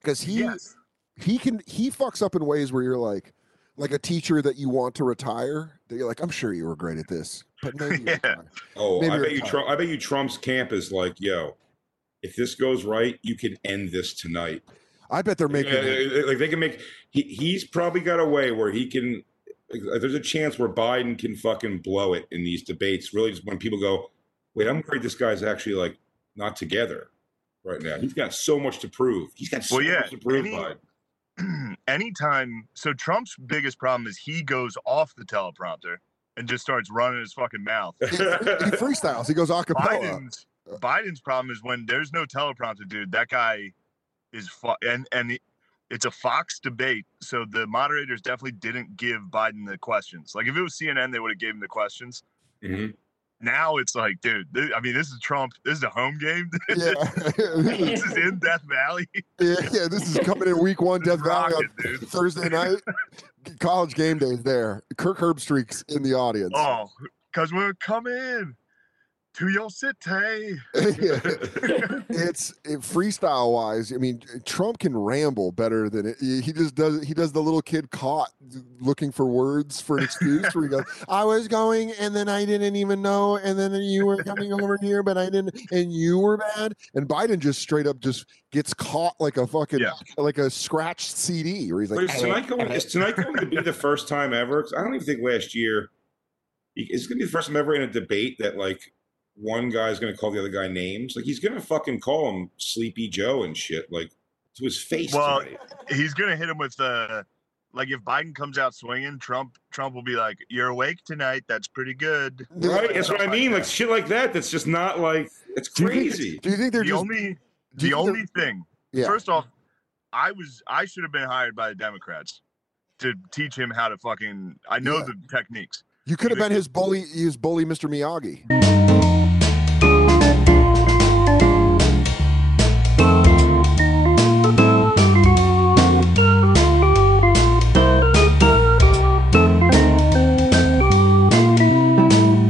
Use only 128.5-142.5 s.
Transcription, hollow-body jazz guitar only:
128.88 129.00 D#3 medium
128.88 129.01 A3 medium
128.88 129.01 C4 medium
129.82 130.42 F3 soft
129.82 130.43 G#3 soft
129.82 130.43 D4 medium
130.48 130.60 F3 medium
130.48 130.60 G#3 medium
130.48 130.60 D4 medium
131.41 132.01 F3 soft
131.41 132.01 G#3 medium
131.41 132.02 D4 medium
132.98 133.59 D#3 medium
132.98 133.60 A3 medium
132.98 133.60 C4 medium
134.58 134.81 G3 medium
134.58 134.81 C4 medium
134.58 134.82 E4 medium
135.77 136.00 D3 soft
135.77 136.00 A#3 medium
135.77 136.00 C4 medium
135.77 136.01 F#4 medium
137.75 137.98 G3 medium
137.75 137.99 A#3 medium
137.75 137.99 E4 medium
138.41 138.53 G3 medium
138.41 138.53 A#3 medium
138.41 138.54 E4 medium
139.34 139.57 D#3 soft
139.34 139.57 A3 medium
139.34 139.58 C4 medium
139.73 139.96 D#3 medium
139.73 139.97 A3 medium
139.73 139.97 C4 medium
141.98 142.48 G3 medium
141.98 142.49 E4 medium

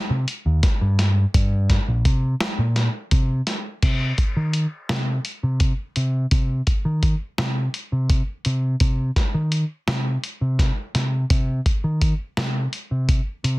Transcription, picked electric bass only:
0.10 0.24 C3 medium
0.46 0.60 D#2 medium
0.81 1.24 G2 medium
1.34 1.77 G2 loud
1.88 2.02 A#1 medium
2.05 2.34 C3 medium
2.58 2.87 A#2 medium
3.11 3.40 C3 medium
3.83 4.12 C3 medium
4.37 4.65 D#3 medium
4.90 5.18 C3 medium
5.43 5.72 C3 medium
5.96 6.25 C3 medium
6.32 6.60 C3 medium
6.85 7.14 D#3 medium
7.39 7.67 C3 loud
7.92 8.21 C3 medium
8.46 8.74 C3 medium
8.81 9.10 C3 medium
9.34 9.63 D#3 medium
9.88 10.16 C3 medium
10.41 10.70 C3 medium
10.95 11.24 C3 medium
11.30 11.59 C3 medium
11.84 12.13 D#3 medium
12.38 12.66 C3 medium
12.91 13.20 C3 medium
13.44 13.59 C3 medium

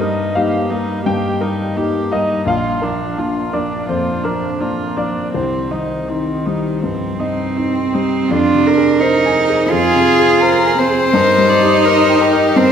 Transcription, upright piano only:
0.00 1.01 G2 medium
0.00 0.56 A#4 soft
0.00 0.31 D#5 medium
0.35 0.91 D#4 soft
0.35 1.01 F5 medium
0.72 1.27 A#3 soft
1.06 2.43 G2 soft
1.06 2.08 G5 medium
1.41 1.97 A#4 soft
1.77 2.33 D#4 soft
2.11 2.47 A#3 soft
2.11 2.45 D#5 medium
2.46 3.84 A#1 soft
2.46 3.50 F5 medium
2.82 3.39 A#4 soft
3.18 3.74 D4 soft
3.53 4.10 A#3 soft
3.53 3.86 D5 medium
3.89 4.46 F2 soft
3.89 4.22 C5 medium
4.25 4.93 A#4 medium
4.61 5.19 D4 soft
4.97 5.34 A#3 soft
4.97 5.32 D5 medium
5.34 6.79 C2 soft
5.34 7.90 C5 soft
5.71 6.31 D#5 soft
6.10 6.69 D#4 soft
6.47 7.06 G3 soft
6.84 7.42 G2 soft
7.20 7.79 D#5 soft
7.57 8.16 D#4 soft
7.95 8.31 G3 soft
8.31 9.68 F2 medium
8.54 8.92 C3 soft
8.77 9.15 G#4 soft
9.01 9.39 C5 soft
9.26 9.63 G#5 soft
9.49 9.86 G#4 soft
9.72 11.10 F2 soft
9.95 10.33 C3 soft
10.19 10.57 G#4 soft
10.42 10.80 C5 soft
10.66 11.04 G#5 soft
10.90 11.14 G#4 soft
11.14 12.52 G2 medium
11.38 11.76 G3 soft
11.61 11.99 G4 soft
11.85 12.23 A#4 soft
12.09 12.47 G5 soft
12.33 12.71 A#4 soft
12.56 12.72 G2 soft

